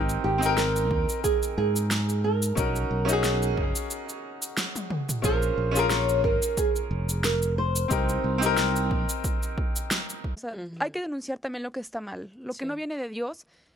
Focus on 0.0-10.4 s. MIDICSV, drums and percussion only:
0, 0, Header, 1, 2, 480
1, 0, Start_track
1, 0, Tempo, 666667
1, 1854, Time_signature, 4, 2, 24, 8
1, 7461, End_track
2, 0, Start_track
2, 0, Title_t, "Drums"
2, 66, Note_on_c, 9, 69, 31
2, 138, Note_off_c, 9, 69, 0
2, 307, Note_on_c, 9, 69, 63
2, 379, Note_off_c, 9, 69, 0
2, 415, Note_on_c, 9, 38, 99
2, 416, Note_on_c, 9, 69, 50
2, 487, Note_off_c, 9, 38, 0
2, 488, Note_off_c, 9, 69, 0
2, 547, Note_on_c, 9, 69, 30
2, 619, Note_off_c, 9, 69, 0
2, 654, Note_on_c, 9, 36, 103
2, 726, Note_off_c, 9, 36, 0
2, 786, Note_on_c, 9, 69, 59
2, 858, Note_off_c, 9, 69, 0
2, 894, Note_on_c, 9, 36, 107
2, 895, Note_on_c, 9, 69, 51
2, 966, Note_off_c, 9, 36, 0
2, 967, Note_off_c, 9, 69, 0
2, 1027, Note_on_c, 9, 69, 31
2, 1099, Note_off_c, 9, 69, 0
2, 1267, Note_on_c, 9, 69, 57
2, 1339, Note_off_c, 9, 69, 0
2, 1374, Note_on_c, 9, 38, 94
2, 1375, Note_on_c, 9, 69, 51
2, 1446, Note_off_c, 9, 38, 0
2, 1447, Note_off_c, 9, 69, 0
2, 1507, Note_on_c, 9, 69, 31
2, 1579, Note_off_c, 9, 69, 0
2, 1745, Note_on_c, 9, 69, 59
2, 1817, Note_off_c, 9, 69, 0
2, 1853, Note_on_c, 9, 69, 48
2, 1854, Note_on_c, 9, 36, 106
2, 1925, Note_off_c, 9, 69, 0
2, 1926, Note_off_c, 9, 36, 0
2, 1985, Note_on_c, 9, 69, 31
2, 2057, Note_off_c, 9, 69, 0
2, 2225, Note_on_c, 9, 69, 60
2, 2297, Note_off_c, 9, 69, 0
2, 2331, Note_on_c, 9, 38, 90
2, 2332, Note_on_c, 9, 69, 53
2, 2403, Note_off_c, 9, 38, 0
2, 2404, Note_off_c, 9, 69, 0
2, 2466, Note_on_c, 9, 69, 29
2, 2538, Note_off_c, 9, 69, 0
2, 2574, Note_on_c, 9, 36, 99
2, 2646, Note_off_c, 9, 36, 0
2, 2704, Note_on_c, 9, 69, 60
2, 2776, Note_off_c, 9, 69, 0
2, 2812, Note_on_c, 9, 69, 51
2, 2884, Note_off_c, 9, 69, 0
2, 2945, Note_on_c, 9, 69, 31
2, 3017, Note_off_c, 9, 69, 0
2, 3183, Note_on_c, 9, 69, 58
2, 3255, Note_off_c, 9, 69, 0
2, 3293, Note_on_c, 9, 38, 94
2, 3295, Note_on_c, 9, 69, 52
2, 3365, Note_off_c, 9, 38, 0
2, 3367, Note_off_c, 9, 69, 0
2, 3424, Note_on_c, 9, 48, 54
2, 3425, Note_on_c, 9, 69, 31
2, 3496, Note_off_c, 9, 48, 0
2, 3497, Note_off_c, 9, 69, 0
2, 3531, Note_on_c, 9, 47, 70
2, 3603, Note_off_c, 9, 47, 0
2, 3665, Note_on_c, 9, 45, 77
2, 3666, Note_on_c, 9, 69, 63
2, 3737, Note_off_c, 9, 45, 0
2, 3738, Note_off_c, 9, 69, 0
2, 3773, Note_on_c, 9, 69, 57
2, 3774, Note_on_c, 9, 36, 117
2, 3845, Note_off_c, 9, 69, 0
2, 3846, Note_off_c, 9, 36, 0
2, 3905, Note_on_c, 9, 69, 33
2, 3977, Note_off_c, 9, 69, 0
2, 4145, Note_on_c, 9, 69, 71
2, 4217, Note_off_c, 9, 69, 0
2, 4250, Note_on_c, 9, 38, 105
2, 4251, Note_on_c, 9, 69, 56
2, 4322, Note_off_c, 9, 38, 0
2, 4323, Note_off_c, 9, 69, 0
2, 4385, Note_on_c, 9, 69, 33
2, 4457, Note_off_c, 9, 69, 0
2, 4494, Note_on_c, 9, 36, 114
2, 4566, Note_off_c, 9, 36, 0
2, 4625, Note_on_c, 9, 69, 69
2, 4697, Note_off_c, 9, 69, 0
2, 4734, Note_on_c, 9, 36, 115
2, 4734, Note_on_c, 9, 69, 57
2, 4806, Note_off_c, 9, 36, 0
2, 4806, Note_off_c, 9, 69, 0
2, 4866, Note_on_c, 9, 69, 33
2, 4938, Note_off_c, 9, 69, 0
2, 5106, Note_on_c, 9, 69, 66
2, 5178, Note_off_c, 9, 69, 0
2, 5214, Note_on_c, 9, 38, 107
2, 5215, Note_on_c, 9, 69, 56
2, 5286, Note_off_c, 9, 38, 0
2, 5287, Note_off_c, 9, 69, 0
2, 5345, Note_on_c, 9, 69, 34
2, 5417, Note_off_c, 9, 69, 0
2, 5586, Note_on_c, 9, 69, 65
2, 5658, Note_off_c, 9, 69, 0
2, 5694, Note_on_c, 9, 36, 127
2, 5694, Note_on_c, 9, 69, 55
2, 5766, Note_off_c, 9, 36, 0
2, 5766, Note_off_c, 9, 69, 0
2, 5825, Note_on_c, 9, 69, 36
2, 5897, Note_off_c, 9, 69, 0
2, 6066, Note_on_c, 9, 69, 65
2, 6138, Note_off_c, 9, 69, 0
2, 6173, Note_on_c, 9, 38, 104
2, 6174, Note_on_c, 9, 69, 55
2, 6245, Note_off_c, 9, 38, 0
2, 6246, Note_off_c, 9, 69, 0
2, 6307, Note_on_c, 9, 69, 34
2, 6379, Note_off_c, 9, 69, 0
2, 6415, Note_on_c, 9, 36, 111
2, 6487, Note_off_c, 9, 36, 0
2, 6546, Note_on_c, 9, 69, 66
2, 6618, Note_off_c, 9, 69, 0
2, 6655, Note_on_c, 9, 36, 123
2, 6655, Note_on_c, 9, 69, 56
2, 6727, Note_off_c, 9, 36, 0
2, 6727, Note_off_c, 9, 69, 0
2, 6787, Note_on_c, 9, 69, 34
2, 6859, Note_off_c, 9, 69, 0
2, 6895, Note_on_c, 9, 36, 111
2, 6967, Note_off_c, 9, 36, 0
2, 7026, Note_on_c, 9, 69, 66
2, 7098, Note_off_c, 9, 69, 0
2, 7135, Note_on_c, 9, 38, 112
2, 7136, Note_on_c, 9, 69, 59
2, 7207, Note_off_c, 9, 38, 0
2, 7208, Note_off_c, 9, 69, 0
2, 7269, Note_on_c, 9, 69, 34
2, 7341, Note_off_c, 9, 69, 0
2, 7375, Note_on_c, 9, 36, 60
2, 7447, Note_off_c, 9, 36, 0
2, 7461, End_track
0, 0, End_of_file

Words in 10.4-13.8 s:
sea, hay que denunciar también lo que está mal, lo que no viene de Dios